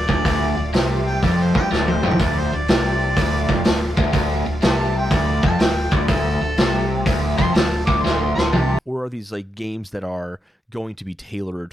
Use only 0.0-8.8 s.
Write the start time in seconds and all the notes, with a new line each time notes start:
Already playing: A3 F4 D5
0.09 D1 D2, kick
0.25 D1 D2, kick, open hi-hat
0.57 D1 D2
0.73 C2 C3, snare, open hi-hat
1.07 G5
1.23 F1 F2 D5, kick, open hi-hat
1.41 C5
1.55 G1 G2 G5, kick
1.71 D1 D2 D5, snare
1.88 C5, high tom
2.03 F1 F2 G5, mid tom
2.11 floor tom
2.19 D1 D2 A3 D4 F4 D5, kick, open hi-hat
2.39 C5
2.53 D1 D2 D5
2.68 C2 C3, snare, open hi-hat
3.17 D1 D2, kick, open hi-hat
3.49 F1 F2, kick
3.65 D1 D2, snare, open hi-hat
3.97 D1 D2, kick
4.13 D1 D2, kick, open hi-hat
4.47 D1 D2
4.62 C2 C3 A5, snare, open hi-hat
4.98 G5
5.11 D1 D2 D5, kick, open hi-hat
5.43 F1 F2 A5, kick
5.60 D1 D2 G5, snare, open hi-hat
5.92 D1 D2 D5, kick
6.07 D1 D2 F3 A3 D4 A4, kick, open hi-hat
6.41 D1 D2
6.57 C2 C3, snare, open hi-hat
7.06 D1 D2, kick, open hi-hat
7.37 F1 F2 C6, kick
7.54 D1 D2 A5, snare, open hi-hat
7.86 D1 D2 D6, kick
8.02 D1 D2 C6, snare
8.35 D1 D2 C6, snare
8.52 C2 C3 A5, high tom